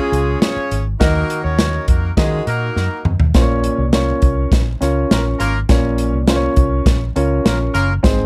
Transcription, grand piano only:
Already playing: C#4 F4 G#4 C#5
1.00 D#3 D#4 F#4 A#4 D#5
2.17 D#4 F#4 A#4 D#5
3.34 A#2 C#4 F4 A#4 C5
3.42 C#5
3.93 C#4 F4 A#4 C#5
4.81 C#4 F4 A#4 C#5
5.69 A#2 C#4 F4 A#4 C#5
6.28 C#4 F4 A#4 C5
6.36 C#5
7.16 C#4 F4 A#4 C#5
8.03 G#2 C4 D#4 G#4 C5

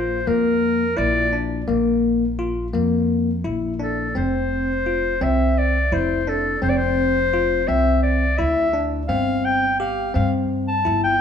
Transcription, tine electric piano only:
Already playing: F4
0.27 A#3
0.97 E4
1.33 D4
1.68 A#3
2.39 F4
2.73 A#3
3.44 E4
3.80 D4
4.15 C4
4.86 F4
5.21 C4
5.92 E4
6.27 D4
6.62 C4
7.33 F4
7.69 C4
8.38 E4
8.73 D4
9.09 C4
9.80 G4
10.14 C4
10.85 E4

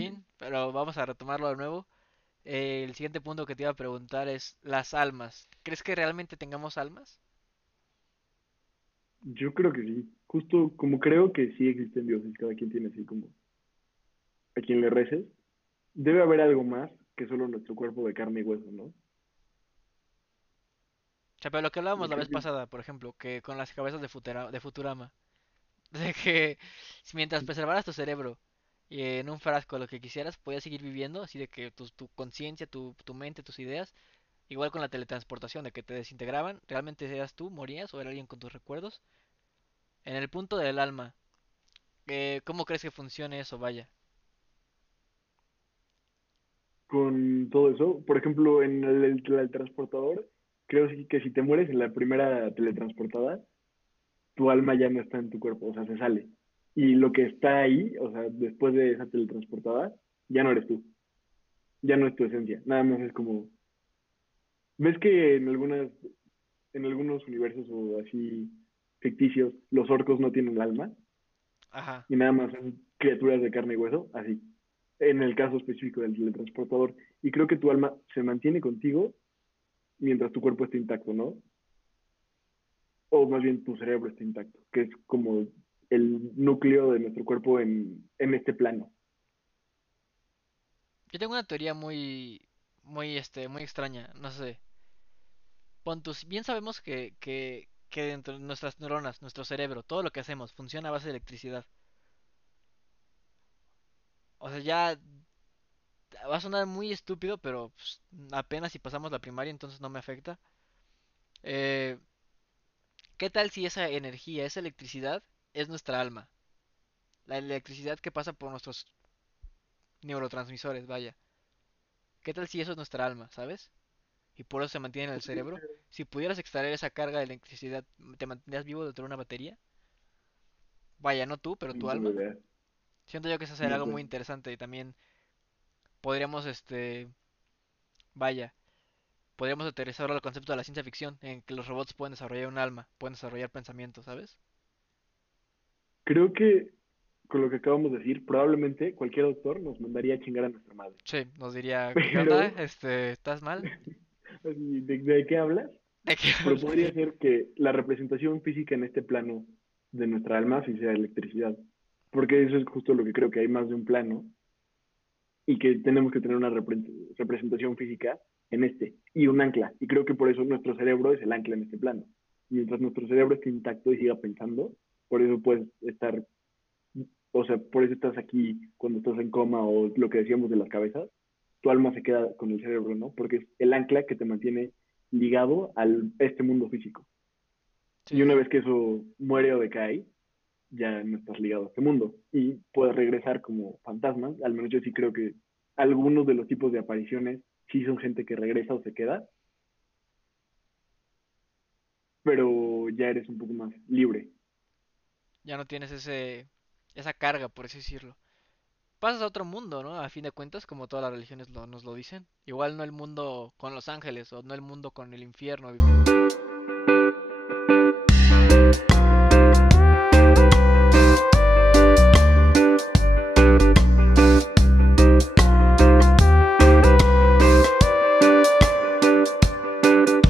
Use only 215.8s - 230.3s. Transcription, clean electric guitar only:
216.06 D4 G4 B4
216.87 D4 G4 B4
217.52 muted clean electric guitar stroke
217.69 D4 G4 B4
218.49 D#4 G4 C5
219.31 D#4 G4 C5
220.12 D#4 G4 C5
220.36 D#4 G4 C5
220.94 D#4 G4 C5
221.74 D4 G4 B4
222.55 D4 G4 B4
223.36 D4 G4 B4
223.59 D4 G4 B4
224.17 D4 G4 B4
224.98 D#4 G4 C5
225.79 D#4 G4 C5
226.59 D#4 G4 C5
226.83 D#4 G4 C5
227.40 D#4 G4 C5
228.21 D4 G4 B4
229.02 D4 G4 B4
229.83 D4 G4 B4
230.07 D4 G4 B4

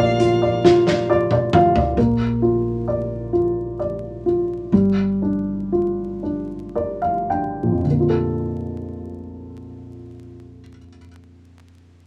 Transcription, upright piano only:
Already playing: A#3 F4 D5
0.20 F4
0.42 D5
0.64 F4
0.87 D5
1.09 F4 D5
1.32 D5
1.54 F4 F5
1.76 D5
1.98 A#3
2.42 F4
2.88 D5
3.33 F4
3.79 D5
4.26 F4
4.73 G3
5.22 D4
5.72 F4
6.23 D4
6.75 A#4 D5
7.02 F5
7.30 D4 G5
7.63 A#1
7.72 F2
7.81 D3
7.91 A#3
8.00 F4
8.10 A4

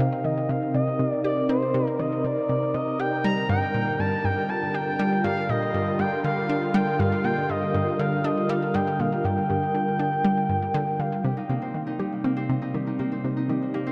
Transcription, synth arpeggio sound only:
0.00 C3
0.24 D#3
0.49 C3
0.74 C3
0.99 C3
1.24 G4
1.49 C4
1.74 C3
1.99 D#3
2.24 C3
2.49 C3
2.74 C3
2.99 G4
3.24 G3
3.49 G2
3.74 A#2
3.99 G2
4.24 G2
4.49 D3
4.74 D4
4.99 G3
5.24 G2
5.49 A#2
5.74 G2
5.99 G2
6.24 D3
6.49 D4
6.74 G3
6.99 G2
7.24 A#2
7.49 G2
7.74 G2
7.99 D3
8.24 D4
8.49 G3
8.74 G2
8.99 A#2
9.25 G2
9.50 G2
9.75 D3
9.99 D4
10.24 G3
10.49 G2
10.74 D3
10.99 D3
11.24 C3
11.49 C3
11.74 D#3
11.99 G4
12.24 C4
12.49 C3
12.74 D#3
12.99 C3
13.24 C3
13.49 D#3
13.74 G4

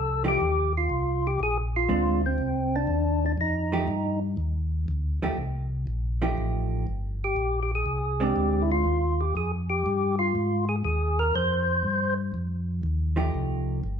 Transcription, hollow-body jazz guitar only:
0.24 F3 A3 D#4 G4
1.89 G#3 C4 D4
3.72 F3 A3 D#4 G4
5.22 F3 A3 D#4 G4
6.22 F3 A3 D#4 G4
8.20 G#3 C4 D4
13.16 F3 A3 D#4 G4

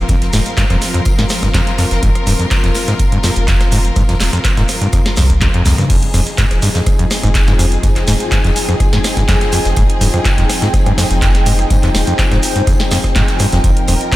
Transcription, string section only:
Already playing: F3 C4 F4 A#4
5.90 F3 C4 D#4 G#4
13.64 A#4

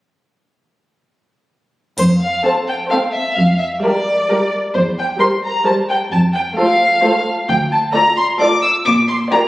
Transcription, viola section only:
2.45 C4 A4
2.91 C4 A4
3.83 G3 G4
4.29 G3 G4
5.20 G3 G4
5.67 G3 G4
6.58 A3 F4
7.03 A3 F4
7.95 A3 F4
8.40 A3 F4
9.32 A#3 F4

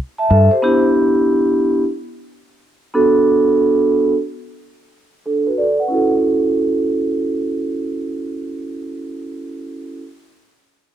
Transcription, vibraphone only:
0.18 E5 A5
0.30 A4 E5
0.51 G4 C5
0.62 B3 D4 E4 G4
2.94 B3 D4 F#4 A4
5.26 D4 A4
5.47 F#4 B4
5.58 A4 D5
5.80 B4 F#5
5.88 C#4 E4 F#4
5.94 A4

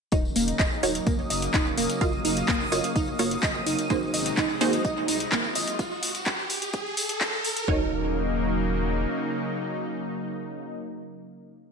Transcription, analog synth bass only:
0.12 D#1
0.36 D#1
0.59 D#1
0.83 D#1
1.07 F#1
1.30 F#1
1.54 D#1
1.78 D#1
2.01 F#1
2.25 F#1
2.48 F#1
2.72 F#1
2.96 F#1
3.19 F#1
3.43 F#1
3.67 F#1
3.90 G#1
4.14 G#1
4.37 G#1
4.61 G#1
4.85 C2
5.08 C2
5.32 G#1
5.56 G#1
7.68 D#1

